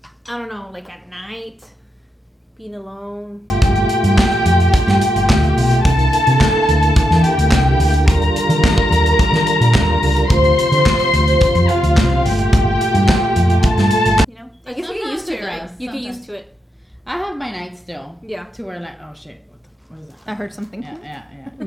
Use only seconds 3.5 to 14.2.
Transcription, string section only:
Already playing: G4 G5
5.85 A4 A5
7.24 G4 G5
8.08 A#4 A#5
10.30 C5 C6
11.70 F4 F5
12.26 G4 G5
13.64 A4 A5

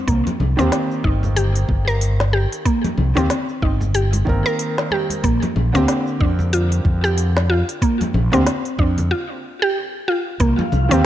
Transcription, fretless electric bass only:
0.07 C2
0.40 C2
0.59 D#2
1.04 G1
1.69 G1
2.98 C2
3.17 D#2
3.62 G1
4.27 G1
5.24 A#1
5.56 A#1
5.75 D2
6.20 F2
6.85 F2
8.14 A#1
8.33 D2
8.79 F2
10.40 C2
10.72 C2
10.91 D#2

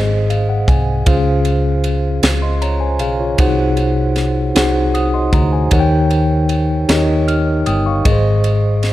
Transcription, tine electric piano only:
Already playing: G#2 G#4 C5 D#5
0.30 F5
0.49 F#5
0.68 G#5
1.06 C#3 C#4 F4 G#4 C5 F5
2.42 D#5 C6
2.62 C#5 A#5
2.80 C5 G#5
3.00 G#4 F5
3.19 F4 C#5
3.39 C3 D#4 F#4 G#4 C5 F#5
4.55 D#4 F#4 G#4 C5 F#5
4.94 F#5 D#6
5.14 D#5 C6
5.33 A#5
5.53 C5 G#5
5.72 D#3 D#4 G4 A#4 C#5 F#5
5.79 G5
6.88 D#4 G4 A#4 C#5 D#5
7.28 F6
7.66 G5 D#6
7.86 F5 C#6
8.05 G#2 G#4 A#4 D#5
8.12 C5

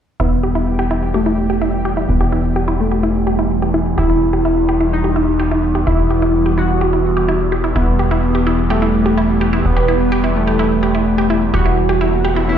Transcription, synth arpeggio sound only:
0.20 E4
0.43 G4
0.55 E4
0.79 G4
0.91 E4
1.14 G4
1.26 E4
1.50 G4
1.62 E4
1.85 G4
1.97 E4
2.21 G4
2.32 E4
2.56 G4
2.68 E4
2.91 G4
3.03 E4
3.27 G4
3.39 E4
3.62 G4
3.74 E4
3.98 G4
4.10 E4
4.33 G4
4.45 E4
4.69 G4
4.81 E4
5.04 G4
5.16 E4
5.40 G4
5.51 E4
5.75 G4
5.87 E4
6.10 G4
6.22 E4
6.46 G4
6.58 E4
6.81 G4
6.93 E4
7.17 G4
7.28 E4
7.52 G4
7.64 E4
7.76 E4
7.99 G4
8.11 E4
8.35 G4
8.47 E4
8.70 G4
8.82 E4
9.06 G4
9.18 E4
9.41 G4
9.53 E4
9.77 G4
9.88 E4
10.12 G4
10.24 E4
10.47 G4
10.59 E4
10.83 G4
10.95 E4
11.18 G4
11.30 E4
11.54 G4
11.66 E4
11.89 G4
12.01 E4
12.25 G4
12.36 E4

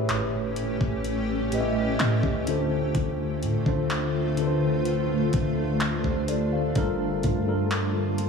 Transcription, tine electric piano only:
Already playing: A2 A3 G4 B4 C#5 E5
1.52 A2 A3 G4 B4 D#5
1.61 E5
2.47 D3 D4 F4 A4 C5
3.66 D3 D4 F4 A4 C5
4.37 D3 D4 F4 A4 B4
4.47 C5
5.58 D4 A4
6.05 G4 C5
6.29 A4 D5
6.53 C5 F5
6.75 G3 D4 F4 A4 A#4
7.46 G3 D4 F4 A4 A#4

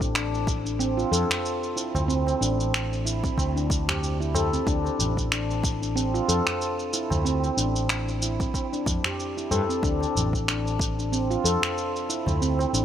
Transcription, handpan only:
Already playing: D4
0.15 D4
0.65 D4
0.79 C4
0.97 F4
1.12 A4
1.76 E4
2.08 C4
2.41 D4
3.05 E4
3.24 C4
3.56 D4
3.89 G4
4.20 E4
4.35 A4
4.53 C4
4.67 D4
5.32 D4
5.82 D4
5.96 C4
6.14 F4
6.29 A4
6.93 E4
7.25 C4
7.57 D4
8.22 E4
8.40 C4
8.73 D4
9.06 G4
9.37 E4
9.51 A4
9.69 C4
9.84 D4
10.48 D4
10.99 D4
11.12 C4
11.31 F4
11.45 A4
12.10 E4
12.42 C4
12.74 D4

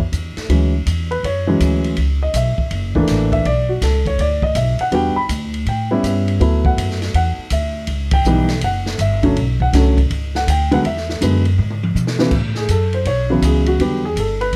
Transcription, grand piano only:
0.49 E3 F#3 G#3 C#4
1.11 B4
1.25 C#5
1.47 E3 F#3 G#3 C#4
2.23 D#5
2.36 E5
2.95 E3 A3 A#3 D4
3.33 E5
3.46 D5
3.69 F#4
3.83 A4
4.07 C#5
4.21 D5
4.43 D#5
4.56 E5
4.81 F#5
4.92 G3 B3 D4 F#4 G5
5.16 B5
5.69 G5
5.91 G3 B3 C#4 E4
6.06 E5
6.40 F#3 A3 B3 E4
6.66 F#5
7.16 F#5
7.52 E5
8.14 G5
8.26 E3 G3 B3 D#4
8.64 F#5
9.01 E5
9.23 D3 F#3 A3 C#4
9.62 F#5
9.74 D3 F#3 A3 C#4
10.36 F#5
10.50 G5
10.71 D3 F#3 G#3 B3 F#5
10.86 E5
11.21 D3 F#3 G#3 B3
12.19 C#3 E3 F#3 B3
12.57 G#4
12.71 A4
12.94 C5
13.07 C#5
13.30 C#3 E3 F#3 B3
13.45 G#4
13.68 F#4
13.80 D3 F#3 G3 B3 G4
14.05 G#4
14.19 A4
14.41 B4

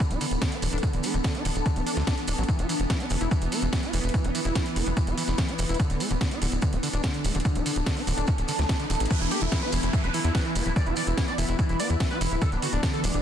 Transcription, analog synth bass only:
0.11 D1
0.31 D1
0.62 D1
0.73 D1
0.93 D1
1.14 D1
1.45 D1
1.55 D1
1.76 D1
1.97 D2
2.28 D1
2.38 A1
2.59 E1
2.80 E1
3.11 E1
3.21 E1
3.42 E1
3.62 E1
3.93 E1
4.04 E1
4.24 E1
4.45 E1
4.76 E1
4.87 E1
5.07 E1
5.28 E1
5.59 E1
5.69 E1
5.90 D1
6.11 D1
6.42 D1
6.52 D1
6.73 D1
6.93 D1
7.24 D1
7.35 D1
7.55 D1
7.76 D1
8.07 D1
8.18 D1
8.38 D1
8.59 D2
8.90 D1
9.00 A1
9.21 E1
9.42 E1
9.73 E1
9.83 E1
10.04 E1
10.24 E2
10.55 E1
10.66 D1
10.87 E1
11.07 E1
11.38 E1
11.49 E1
11.69 E1
11.90 E2
12.21 E1
12.31 D1
12.52 D1
12.73 D1
13.04 D1
13.14 D1

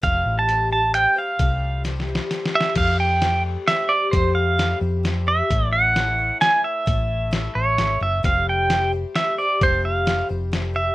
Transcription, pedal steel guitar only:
0.04 F5
0.39 A5
0.73 A5
0.95 G5
1.18 F5
2.55 E5
2.77 F5
3.00 G5
3.68 E5
3.89 D5
4.11 C5
4.35 F5
5.28 E5
5.73 F#5
6.41 G#5
6.64 E5
7.55 C#5
8.03 E5
8.25 F5
8.49 G5
9.16 E5
9.38 D5
9.63 C5
9.85 F5
10.76 E5

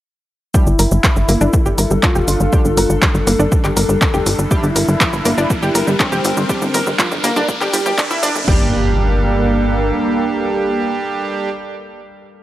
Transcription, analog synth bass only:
0.67 G1
0.79 G1
0.92 G1
1.16 G1
1.29 G1
1.41 G1
1.66 G1
1.78 G1
1.91 G1
2.15 F1
2.28 G1
2.40 G1
2.65 G1
2.77 G1
2.90 G1
3.14 G1
3.27 G1
3.39 G1
3.64 G1
3.77 G1
3.89 G1
4.14 F1
4.26 G1
4.39 G1
4.63 G1
4.76 G1
4.88 G1
5.13 G1
5.25 G1
5.38 G1
5.62 G1
5.75 G1
5.87 G1
6.12 F1
6.25 G1
6.37 G1
6.62 G1
6.74 G1
6.87 G1
7.12 G1
7.24 G1
7.36 G1
7.61 G1
7.73 G1
7.86 G1
8.10 F1
8.23 G1
8.35 G1
8.48 G1

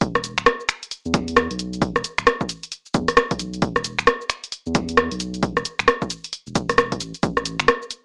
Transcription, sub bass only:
0.01 E1
0.38 D1
1.06 E2
1.50 B1
1.96 E1
2.18 D1
2.94 E2
3.31 B1
3.62 E1
3.99 D1
4.66 E2
5.11 B1
5.57 E1
5.79 D1
6.47 E1
6.55 E1
7.01 A1
7.23 A1
7.60 G1

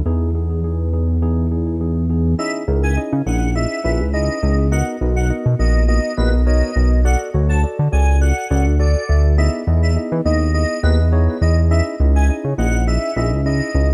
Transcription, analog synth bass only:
0.06 E2
2.68 C#2
3.13 C#3
3.26 A#1
3.85 A#1
4.00 C#2
4.43 C#2
5.01 B1
5.46 B2
5.60 A#1
6.18 A#1
6.33 B1
6.76 B1
7.34 D2
7.79 D3
7.93 C#2
8.51 C#2
8.66 D2
9.09 D2
9.67 E2
10.12 E3
10.25 D#2
10.83 D#2
10.99 E2
11.41 E2
12.00 C#2
12.44 C#3
12.58 A#1
13.16 A#1
13.32 C#2
13.74 C#2

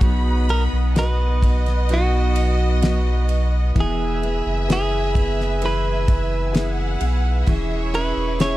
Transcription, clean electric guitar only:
0.50 A#4
0.99 B4
1.93 F#4
3.80 G#4
4.73 G#4
5.66 B4
7.95 B4
8.41 C#5

